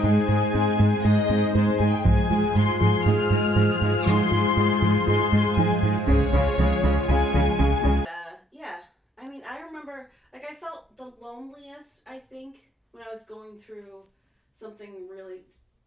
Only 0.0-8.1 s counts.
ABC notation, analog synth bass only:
X:1
M:4/4
L:1/8
Q:1/4=119
K:Fm
V:1 name="Analog synth bass" clef=bass
A,, A,, A,, A,, A,, A,, A,, A,, | A,, A,, A,, A,, A,, A,, A,, A,, | A,, A,, A,, A,, A,, A,, A,, A,, | D,, D,, D,, D,, D,, D,, D,, D,, |]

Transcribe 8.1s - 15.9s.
uh, yeah, I mean, I remember like I felt the loneliest. I think when I was going through something really